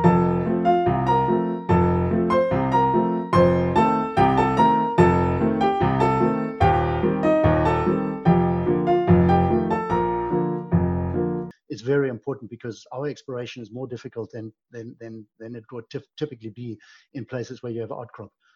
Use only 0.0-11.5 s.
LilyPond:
<<
  \new Staff \with { instrumentName = "Grand piano" } { \time 2/4 \key f \major \tempo 4 = 73 <a' a''>8. <f' f''>8 <bes' bes''>8. | <a' a''>8. <c'' c'''>8 <bes' bes''>8. | <c'' c'''>8 <a' a''>8 <g' g''>16 <a' a''>16 <bes' bes''>8 | <a' a''>8. <g' g''>8 <a' a''>8. |
\key bes \major <g' g''>8. <ees' ees''>8 <a' a''>8. | <g' g''>8. <f' f''>8 <g' g''>8 <a' a''>16 | <bes' bes''>2 | }
  \new Staff \with { instrumentName = "Grand piano" } { \clef bass \time 2/4 \key f \major <f,, f,>8 <f a c'>8 <c, c>8 <f a c'>8 | <f,, f,>8 <f a c'>8 <c, c>8 <f a c'>8 | <f,, f,>8 <ees a c'>8 <c, c>8 <ees a c'>8 | <f,, f,>8 <ees a c'>8 <c, c>8 <ees a c'>8 |
\key bes \major <ees,, ees,>8 <ees g c'>8 <ees,, ees,>8 <ees g c'>8 | <f,, f,>8 <d f bes>8 <f,, f,>8 <ees f a>8 | <bes,, bes,>8 <d f bes>8 <f,, f,>8 <d f bes>8 | }
>>